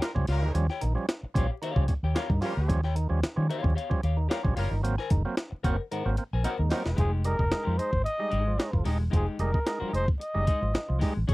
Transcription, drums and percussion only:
0.02 snare loud
0.02 closed hi-hat medium
0.16 kick loud
0.27 snare soft
0.27 open hi-hat medium
0.55 closed hi-hat medium
0.70 snare soft
0.81 closed hi-hat medium
1.09 snare loud
1.09 closed hi-hat medium
1.35 kick loud
1.35 closed hi-hat medium
1.63 closed hi-hat medium
1.76 kick medium
1.88 kick medium
1.88 closed hi-hat medium
2.16 snare loud
2.16 closed hi-hat medium
2.30 kick loud
2.42 snare soft
2.42 open hi-hat medium
2.69 kick loud
2.69 closed hi-hat medium
2.84 snare soft
2.96 closed hi-hat medium
3.23 snare loud
3.23 closed hi-hat medium
3.50 closed hi-hat medium
3.64 kick medium
3.78 closed hi-hat medium
3.91 kick medium
4.03 closed hi-hat medium
4.31 snare loud
4.31 closed hi-hat medium
4.45 kick loud
4.57 snare soft
4.57 open hi-hat medium
4.85 closed hi-hat medium
4.99 snare soft
5.10 kick loud
5.10 closed hi-hat medium
5.37 snare loud
5.37 closed hi-hat medium
5.64 kick loud
5.64 closed hi-hat medium
5.92 closed hi-hat medium
6.17 closed hi-hat medium
6.44 closed hi-hat medium
6.70 snare medium
6.70 open hi-hat medium
6.86 snare medium
6.98 kick loud
6.98 closed hi-hat medium
7.24 closed hi-hat medium
7.39 kick medium
7.52 snare loud
7.52 closed hi-hat medium
7.79 closed hi-hat medium
7.93 kick medium
8.06 closed hi-hat medium
8.32 closed hi-hat soft
8.60 snare loud
8.60 closed hi-hat medium
8.73 kick medium
8.85 snare soft
8.85 open hi-hat medium
9.13 kick loud
9.13 closed hi-hat medium
9.39 closed hi-hat medium
9.54 kick medium
9.66 snare loud
9.66 closed hi-hat medium
9.94 closed hi-hat medium
10.08 kick loud
10.21 closed hi-hat medium
10.47 kick medium
10.47 closed hi-hat medium
10.75 snare loud
10.75 closed hi-hat medium
11.01 kick medium
11.01 snare soft
11.01 open hi-hat medium
11.29 kick loud
11.29 closed hi-hat medium

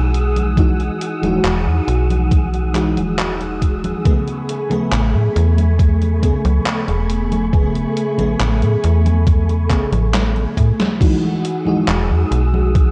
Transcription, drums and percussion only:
0.14 closed hi-hat medium
0.36 closed hi-hat medium
0.36 high conga medium
0.57 kick loud
0.57 closed hi-hat medium
0.57 high conga soft
0.80 closed hi-hat soft
0.80 high conga soft
1.01 closed hi-hat medium
1.23 closed hi-hat soft
1.23 high conga medium
1.45 clap loud
1.45 closed hi-hat medium
1.45 high conga soft
1.67 high conga soft
1.88 closed hi-hat medium
2.10 closed hi-hat soft
2.10 high conga medium
2.31 kick loud
2.31 closed hi-hat medium
2.31 high conga soft
2.54 closed hi-hat soft
2.54 high conga soft
2.75 clap medium
2.75 closed hi-hat medium
2.97 closed hi-hat soft
2.97 high conga medium
3.19 clap loud
3.19 closed hi-hat medium
3.19 high conga soft
3.41 closed hi-hat soft
3.41 high conga soft
3.62 kick medium
3.62 closed hi-hat medium
3.84 closed hi-hat soft
3.84 high conga medium
4.05 kick loud
4.05 closed hi-hat medium
4.05 high conga soft
4.28 closed hi-hat soft
4.28 high conga soft
4.49 closed hi-hat medium
4.71 closed hi-hat medium
4.71 high conga medium
4.92 clap loud
4.92 closed hi-hat medium
4.92 high conga soft
5.15 high conga soft
5.36 closed hi-hat medium
5.58 closed hi-hat soft
5.58 high conga medium
5.79 kick loud
5.79 closed hi-hat medium
5.79 high conga soft
6.01 closed hi-hat soft
6.01 high conga soft
6.23 kick medium
6.23 closed hi-hat medium
6.45 closed hi-hat soft
6.45 high conga medium
6.66 clap loud
6.66 closed hi-hat medium
6.66 high conga soft
6.88 closed hi-hat soft
6.88 high conga soft
7.10 closed hi-hat medium
7.32 closed hi-hat soft
7.32 high conga medium
7.53 kick loud
7.53 closed hi-hat medium
7.53 high conga soft
7.75 closed hi-hat soft
7.75 high conga soft
7.97 closed hi-hat medium
8.19 closed hi-hat medium
8.19 high conga medium
8.40 clap loud
8.40 closed hi-hat medium
8.40 high conga soft
8.62 closed hi-hat soft
8.62 high conga soft
8.84 closed hi-hat medium
9.06 closed hi-hat soft
9.06 high conga medium
9.27 kick loud
9.27 closed hi-hat medium
9.27 high conga soft
9.49 closed hi-hat soft
9.49 high conga soft
9.70 kick medium
9.70 clap medium
9.70 closed hi-hat medium
9.93 closed hi-hat medium
9.93 high conga medium
10.14 snare loud
10.14 clap loud
10.14 closed hi-hat medium
10.14 high conga soft
10.36 closed hi-hat soft
10.36 high conga soft
10.57 kick medium
10.57 closed hi-hat medium
10.80 snare medium
10.80 closed hi-hat medium
10.80 high conga medium
11.01 kick loud
11.01 closed hi-hat medium
11.01 crash loud
11.01 high conga medium
11.23 high conga soft
11.45 closed hi-hat medium
11.67 high conga medium
11.88 clap loud
11.88 closed hi-hat medium
11.88 high conga soft
12.10 high conga soft
12.32 closed hi-hat medium
12.54 high conga medium
12.75 kick loud
12.75 closed hi-hat medium
12.75 high conga soft

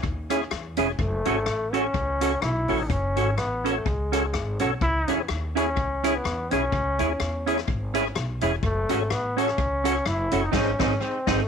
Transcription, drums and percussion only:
0.04 kick loud
0.30 cross-stick medium
0.30 closed hi-hat loud
0.51 cross-stick loud
0.77 closed hi-hat medium
0.99 kick loud
1.25 closed hi-hat medium
1.46 cross-stick loud
1.74 closed hi-hat medium
1.94 kick loud
2.21 closed hi-hat loud
2.42 cross-stick loud
2.68 open hi-hat medium
2.90 kick loud
2.90 hi-hat pedal medium
3.17 closed hi-hat medium
3.38 cross-stick loud
3.66 closed hi-hat medium
3.86 kick loud
4.13 cross-stick medium
4.13 closed hi-hat loud
4.34 cross-stick loud
4.59 closed hi-hat medium
4.81 kick loud
5.08 closed hi-hat medium
5.28 cross-stick loud
5.57 closed hi-hat medium
5.77 kick loud
6.04 cross-stick medium
6.04 closed hi-hat loud
6.25 cross-stick loud
6.51 closed hi-hat medium
6.72 kick loud
6.99 closed hi-hat medium
7.20 cross-stick loud
7.47 closed hi-hat medium
7.58 cross-stick medium
7.68 kick loud
7.95 closed hi-hat medium
8.16 cross-stick loud
8.41 closed hi-hat medium
8.63 kick loud
8.89 closed hi-hat medium
9.10 cross-stick loud
9.38 closed hi-hat medium
9.48 cross-stick medium
9.58 kick loud
9.85 cross-stick medium
9.85 closed hi-hat loud
10.06 cross-stick loud
10.31 closed hi-hat medium
10.53 kick loud
10.53 snare loud
10.53 crash medium
10.79 kick loud
10.79 snare loud
11.27 kick loud
11.27 snare loud

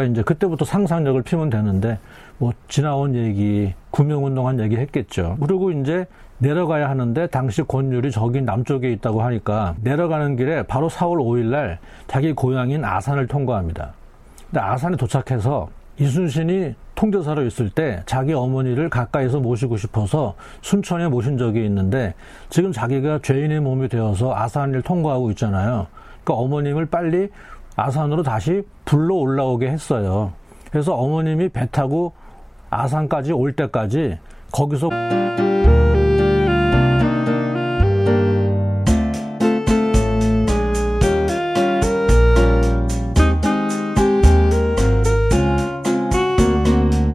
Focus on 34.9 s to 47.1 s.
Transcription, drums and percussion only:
38.87 kick medium
38.87 cross-stick medium
38.87 closed hi-hat medium
38.87 shaker medium
39.13 closed hi-hat soft
39.13 shaker soft
39.40 closed hi-hat soft
39.67 kick medium
39.67 cross-stick medium
39.67 closed hi-hat soft
39.67 shaker medium
39.94 kick medium
39.94 closed hi-hat medium
39.94 shaker medium
40.21 closed hi-hat soft
40.21 shaker soft
40.48 cross-stick medium
40.48 closed hi-hat soft
40.48 shaker medium
40.74 closed hi-hat soft
40.74 shaker medium
41.01 kick medium
41.01 closed hi-hat medium
41.01 shaker medium
41.28 closed hi-hat soft
41.28 shaker soft
41.55 cross-stick medium
41.55 closed hi-hat soft
41.82 kick medium
41.82 closed hi-hat soft
41.82 shaker medium
42.09 kick medium
42.09 closed hi-hat medium
42.09 shaker medium
42.36 cross-stick medium
42.36 closed hi-hat soft
42.36 shaker soft
42.62 closed hi-hat soft
42.89 closed hi-hat soft
42.89 shaker medium
43.16 kick medium
43.16 cross-stick medium
43.16 closed hi-hat medium
43.16 shaker medium
43.43 closed hi-hat soft
43.43 shaker soft
43.70 closed hi-hat soft
43.70 shaker medium
43.96 kick medium
43.96 cross-stick medium
43.96 closed hi-hat soft
43.96 shaker medium
44.24 kick medium
44.24 closed hi-hat medium
44.24 shaker medium
44.51 closed hi-hat soft
44.51 shaker soft
44.77 cross-stick medium
44.77 closed hi-hat soft
44.77 shaker medium
45.04 closed hi-hat soft
45.04 shaker medium
45.31 kick medium
45.31 closed hi-hat medium
45.31 shaker medium
45.58 closed hi-hat soft
45.58 shaker soft
45.84 cross-stick medium
45.84 closed hi-hat soft
45.84 shaker medium
46.11 kick medium
46.11 closed hi-hat soft
46.11 shaker medium
46.38 kick medium
46.38 closed hi-hat medium
46.38 shaker medium
46.65 cross-stick medium
46.65 closed hi-hat soft
46.65 shaker soft
46.92 closed hi-hat soft

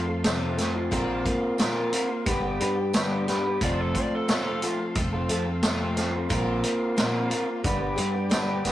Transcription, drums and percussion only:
0.24 snare loud
0.24 closed hi-hat loud
0.24 tambourine medium
0.58 snare soft
0.58 closed hi-hat medium
0.92 kick loud
0.92 closed hi-hat medium
1.26 kick medium
1.26 closed hi-hat medium
1.58 snare loud
1.58 closed hi-hat medium
1.58 tambourine medium
1.93 closed hi-hat medium
2.26 kick loud
2.26 closed hi-hat loud
2.60 closed hi-hat medium
2.93 snare loud
2.93 closed hi-hat medium
2.93 tambourine loud
3.28 snare soft
3.28 closed hi-hat medium
3.61 kick loud
3.61 closed hi-hat medium
3.95 kick medium
3.95 closed hi-hat medium
4.28 snare loud
4.28 closed hi-hat medium
4.28 tambourine loud
4.62 closed hi-hat medium
4.95 kick loud
4.95 closed hi-hat medium
5.29 closed hi-hat medium
5.63 snare loud
5.63 closed hi-hat medium
5.63 tambourine medium
5.97 snare soft
5.97 closed hi-hat medium
6.30 kick loud
6.30 closed hi-hat medium
6.63 closed hi-hat medium
6.98 snare loud
6.98 closed hi-hat loud
6.98 tambourine medium
7.31 closed hi-hat medium
7.64 kick loud
7.64 closed hi-hat loud
7.97 closed hi-hat medium
8.31 snare loud
8.31 closed hi-hat loud
8.31 tambourine medium
8.65 snare soft
8.65 closed hi-hat medium

